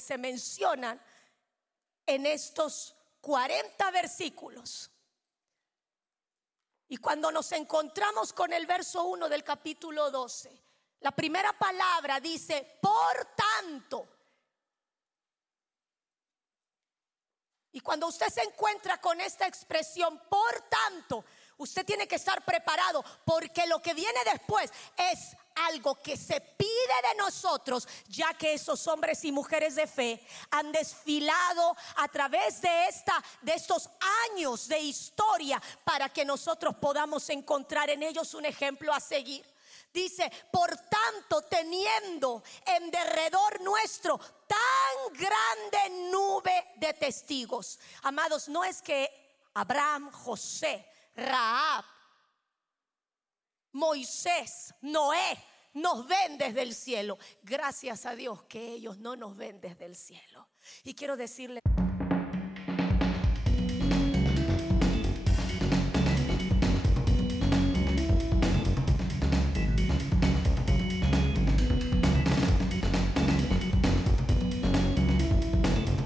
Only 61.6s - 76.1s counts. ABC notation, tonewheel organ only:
X:1
M:4/4
L:1/16
Q:1/4=133
K:F#m
V:1 name="Tonewheel organ" clef=bass
z16 | B,3 C3 F,2 E4 B, A, z2 | z2 F, z3 A, E, B, F, F, z B, z3 | B,3 C3 F,2 E4 B, A, z2 |
z2 C, z3 E, B,, F, C, C, z F, z3 | F,3 G,3 C,2 B,4 F, E, z2 | z2 F, z3 A, E, B, F, F, z B, z3 | B,3 C3 F,2 E4 B, A, z2 |]